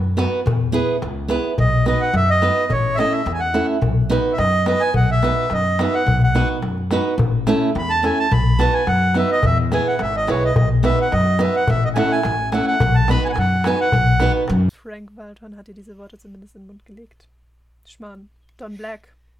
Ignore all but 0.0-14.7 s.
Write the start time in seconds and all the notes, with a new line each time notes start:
Already playing: F#2
0.04 darbuka tek
0.17 B3 D#4 F#4 B4, darbuka tek
0.46 E2, darbuka dum
0.61 darbuka tek
0.72 B3 E4 G#4 B4
1.02 C#2, darbuka tek
1.28 B3 E4 G#4 B4, darbuka tek
1.44 darbuka tek
1.58 B1 D#5, darbuka dum
1.86 B3 D#4 F#4 B4 D#5, darbuka tek
2.01 F#5
2.13 F#2 E5, darbuka tek
2.29 D#5, darbuka tek
2.42 B3 D#4 F#4 B4, darbuka tek
2.70 A1 C#5, darbuka dum
2.95 A3 C#4 E4 D#5 E5, darbuka tek
3.00 A4
3.12 E5
3.26 E2, darbuka tek
3.34 G#5
3.40 F#5, darbuka tek
3.54 A3 C#4 E4 A4, darbuka tek
3.82 B1, darbuka dum
4.10 B3 D#4 F#4 B4, darbuka tek
4.32 E5
4.38 F#2 D#5, darbuka tek
4.53 darbuka tek
4.66 B3 D#4 F#4 B4 D#5, darbuka tek
4.81 G#5
4.94 B1 F#5, darbuka dum
5.09 E5, darbuka tek
5.22 B3 D#4 F#4 B4, darbuka tek
5.37 darbuka tek
5.50 F#2 D#5, darbuka tek
5.65 darbuka tek
5.79 B3 D#4 F#4 B4 E5, darbuka tek
5.94 F#5, darbuka tek
6.06 B1, darbuka dum
6.23 F#5
6.35 B3 D#4 F#4 B4, darbuka tek
6.62 F#2, darbuka tek
6.78 darbuka tek
6.91 B3 D#4 F#4 B4, darbuka tek
7.18 A1, darbuka dum
7.47 A3 C#4 E4 A4, darbuka tek
7.75 E2 B5, darbuka tek
7.90 A5, darbuka tek
8.03 A3 C#4 E4 A4 G#5, darbuka tek
8.19 A5
8.31 B1 B5, darbuka dum
8.59 B3 D#4 F#4 B4 A5, darbuka tek
8.74 G#5
8.87 F#2 F#5, darbuka tek
9.02 darbuka tek
9.14 B3 D#4 F#4 B4 E5, darbuka tek
9.32 D#5
9.43 E2 E5, darbuka dum
9.72 B3 E4 G#4 B4 G#5, darbuka tek
9.86 F#5, darbuka tek
9.99 G#1 E5, darbuka tek
10.15 D#5, darbuka tek
10.27 B1 B3 E4 G#4 B4 C#5, darbuka tek
10.43 D#5, darbuka tek
10.56 B1 D#5, darbuka dum
10.83 B3 D#4 F#4 B4 E5, darbuka tek
11.01 F#5
11.12 F#2 D#5, darbuka tek
11.26 darbuka tek
11.39 B3 D#4 F#4 B4 E5, darbuka tek
11.56 F#5
11.68 A1 E5, darbuka dum
11.85 D#5
11.95 A3 C#4 E4 A4 F#5 G#5, darbuka tek
12.12 G#5
12.23 A1, darbuka tek
12.39 darbuka tek
12.51 A3 C#4 E4 A4 F#5 G#5, darbuka tek
12.67 F#5
12.80 B1, darbuka dum
12.95 A5
13.08 B3 D#4 F#4 B4 B5, darbuka tek
13.25 G#5
13.29 F#5 G#5
13.36 F#2 F#5, darbuka tek
13.50 darbuka tek
13.64 B3 D#4 F#4 B4 G#5, darbuka tek
13.81 F#5
13.92 B1, darbuka dum
14.20 B3 D#4 F#4 B4, darbuka tek
14.34 darbuka tek
14.48 F#2, darbuka tek